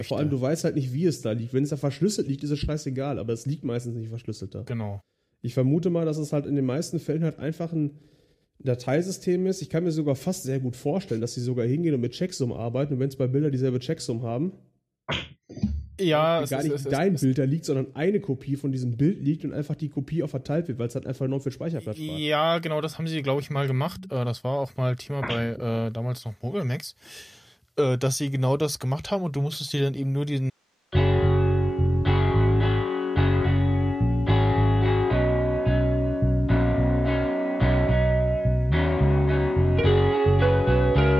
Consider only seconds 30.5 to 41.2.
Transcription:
30.93 31.17 F#1 medium
30.93 32.05 F#3 medium
30.93 32.05 C#4 medium
30.93 32.06 F#4 medium
30.97 32.06 G#4 medium
31.22 31.67 F#1 medium
31.78 32.01 F1 medium
32.05 32.28 F#1 medium
32.05 32.60 F#3 medium
32.05 32.60 C#4 medium
32.05 32.61 F#4 medium
32.05 32.61 G#4 medium
32.34 32.78 G#1 medium
32.60 33.16 F#3 medium
32.60 33.17 C#4 soft
32.60 33.17 F#4 medium
32.60 33.17 G#4 medium
33.16 33.39 F#1 medium
33.16 33.44 F#3 medium
33.16 33.45 C#4 medium
33.16 33.44 F#4 medium
33.16 33.43 G#4 medium
33.44 33.89 F#1 medium
33.44 34.27 C#4 soft
33.44 34.28 F#4 soft
33.44 34.27 G#4 soft
34.00 34.23 A#1 medium
34.27 34.51 G#1 medium
34.27 34.81 F#3 medium
34.27 34.82 C#4 medium
34.27 34.83 F#4 medium
34.27 34.83 G#4 medium
34.56 35.01 G#1 medium
34.82 35.10 F#3 medium
34.82 35.09 C#4 medium
34.82 35.10 F#4 medium
34.82 35.12 G#4 medium
35.10 35.56 B1 medium
35.10 35.67 B2 medium
35.10 35.68 F#3 medium
35.10 35.66 C#4 medium
35.10 35.64 D#4 medium
35.65 36.11 B1 medium
35.65 36.49 F#3 soft
35.65 36.50 C#4 soft
35.65 36.50 D#4 soft
36.22 36.45 B1 medium
36.49 36.72 A#1 medium
36.49 37.03 B2 medium
36.49 37.05 F#3 medium
36.49 37.06 C#4 medium
36.49 37.06 D#4 medium
36.78 37.23 B1 medium
37.05 37.59 B2 medium
37.05 37.60 F#3 medium
37.05 37.61 C#4 medium
37.05 37.60 D#4 medium
37.60 37.84 B1 medium
37.60 37.88 B2 medium
37.60 37.89 F#3 medium
37.60 37.88 C#4 medium
37.60 37.87 D#4 medium
37.89 38.33 B1 medium
37.89 38.72 F#3 soft
37.89 38.72 C#4 soft
37.89 38.72 D#4 soft
38.45 38.73 B1 medium
38.72 38.95 D#2 medium
38.72 39.26 B2 medium
38.72 39.28 F#3 medium
38.72 39.29 C#4 medium
38.72 39.29 D#4 medium
39.01 39.45 C#2 medium
39.27 39.83 B2 medium
39.27 39.83 F#3 medium
39.27 39.83 C#4 medium
39.27 39.84 D#4 medium
39.56 39.78 F1 medium
39.79 39.85 A#4 medium
39.83 40.06 F#1 medium
39.83 40.11 F#3 medium
39.83 40.12 C#4 medium
39.83 40.12 F#4 medium
39.83 40.10 G#4 medium
39.83 40.42 G#4 medium
40.12 40.39 C#4 soft
40.12 40.39 F#4 soft
40.12 40.39 G#4 soft
40.26 40.59 F#1 medium
40.39 40.67 F#3 medium
40.39 40.67 C#4 soft
40.39 40.67 F#4 medium
40.39 40.66 G#4 medium
40.39 40.92 B4 medium
40.67 40.89 B1 medium
40.67 40.94 C#4 soft
40.67 40.95 F#4 soft
40.67 40.95 G#4 medium
40.95 41.17 C#2 medium
40.95 41.20 F#3 medium
40.95 41.20 C#4 medium
40.95 41.20 F#4 medium
40.95 41.20 G#4 medium
40.95 41.20 A#4 medium

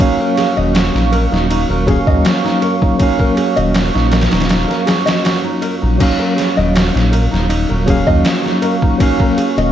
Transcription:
0.00 1.86 F#3 medium
0.00 5.95 F#3 medium
0.00 1.87 A#3 medium
0.00 1.89 C#4 medium
0.00 0.19 D#4 medium
0.00 0.02 F5 loud
0.00 5.95 F5 medium
0.00 1.84 F5 medium
0.00 5.96 C#6 medium
0.00 kick loud
0.00 ride medium
0.20 0.36 A#4 medium
0.37 0.49 G#4 medium
0.37 snare soft
0.37 ride medium
0.57 0.90 D#1 medium
0.57 0.74 D#5 loud
0.75 0.93 F#4 medium
0.75 snare loud
0.75 ride medium
0.95 1.27 A#1 medium
0.95 1.11 D#4 medium
0.95 snare soft
1.12 1.23 A#4 medium
1.12 ride medium
1.32 1.65 D#1 medium
1.32 1.48 D#4 medium
1.32 snare soft
1.50 1.69 D#4 medium
1.50 ride medium
1.69 2.02 D#1 loud
1.69 1.86 A#4 medium
1.86 2.95 F#3 medium
1.86 2.96 A#3 medium
1.86 2.96 C#4 medium
1.86 1.99 G#4 medium
1.86 kick medium
1.86 ride medium
1.91 2.97 F5 medium
2.07 2.23 D#2 medium
2.07 2.24 D#5 loud
2.07 kick medium
2.24 2.42 F#4 medium
2.24 snare loud
2.24 ride medium
2.44 2.61 D#4 medium
2.44 snare soft
2.62 2.73 A#4 medium
2.62 ride medium
2.81 2.98 D#4 medium
2.81 kick loud
2.98 4.82 F#3 medium
2.98 4.83 A#3 medium
2.98 4.84 C#4 medium
2.98 3.18 D#4 medium
2.98 kick loud
2.98 ride medium
3.03 4.85 F5 medium
3.19 3.35 A#4 medium
3.19 kick medium
3.37 3.48 G#4 medium
3.37 ride medium
3.56 3.90 D#1 loud
3.56 3.73 D#5 loud
3.56 ride soft
3.74 3.92 F#4 medium
3.74 snare loud
3.74 ride medium
3.94 4.28 A#1 medium
3.94 4.11 D#4 medium
3.94 snare soft
4.11 4.23 A#4 medium
4.11 snare medium
4.11 ride medium
4.21 snare medium
4.21 ride medium
4.31 4.65 D#1 medium
4.31 4.47 D#4 medium
4.31 snare medium
4.31 ride medium
4.40 snare medium
4.40 ride medium
4.49 4.68 D#4 medium
4.49 snare loud
4.49 ride medium
4.68 4.85 A#4 medium
4.68 snare soft
4.86 4.98 G#4 medium
4.86 snare loud
4.86 ride medium
5.06 5.23 D#5 loud
5.06 snare loud
5.06 ride medium
5.24 5.42 F#4 medium
5.24 snare loud
5.24 ride medium
5.44 5.61 D#4 medium
5.62 5.73 A#4 medium
5.62 ride medium
5.82 5.98 A#1 loud
5.82 5.98 D#4 medium
5.98 7.82 F#3 medium
5.98 9.71 F#3 medium
5.98 7.83 A#3 medium
5.98 7.83 C#4 medium
5.98 6.18 D#4 medium
5.98 9.71 F5 medium
5.98 9.71 C#6 medium
5.98 kick loud
5.98 crash medium
5.98 ride medium
6.02 7.84 F5 medium
6.19 6.35 A#4 medium
6.36 6.48 G#4 medium
6.36 snare soft
6.36 ride medium
6.57 6.90 D#1 loud
6.57 6.74 D#5 loud
6.74 6.92 F#4 medium
6.74 snare loud
6.74 ride medium
6.94 7.28 A#1 medium
6.94 7.11 D#4 medium
6.94 snare medium
7.12 7.23 A#4 medium
7.12 ride medium
7.31 7.65 D#1 medium
7.31 7.48 D#4 medium
7.31 snare soft
7.49 7.68 D#4 medium
7.49 ride medium
7.69 8.03 D#1 loud
7.69 7.85 A#4 medium
7.86 8.95 F#3 medium
7.86 8.95 A#3 medium
7.86 8.96 C#4 medium
7.86 7.98 G#4 medium
7.86 kick medium
7.86 ride medium
7.90 8.97 F5 loud
8.07 8.23 D#2 medium
8.07 8.24 D#5 loud
8.07 kick medium
8.24 8.42 F#4 medium
8.24 snare loud
8.24 ride medium
8.44 8.61 D#4 medium
8.44 snare soft
8.62 8.73 A#4 medium
8.62 ride medium
8.82 8.98 D#4 medium
8.82 kick loud
8.98 9.71 F#3 medium
8.98 9.71 A#3 medium
8.98 9.71 C#4 medium
8.98 9.19 D#4 medium
8.98 kick loud
8.98 ride medium
9.02 9.71 F5 medium
9.20 9.36 A#4 medium
9.20 kick medium
9.38 9.49 G#4 medium
9.38 ride medium
9.57 9.71 D#1 loud
9.57 9.71 D#5 loud
9.57 ride soft

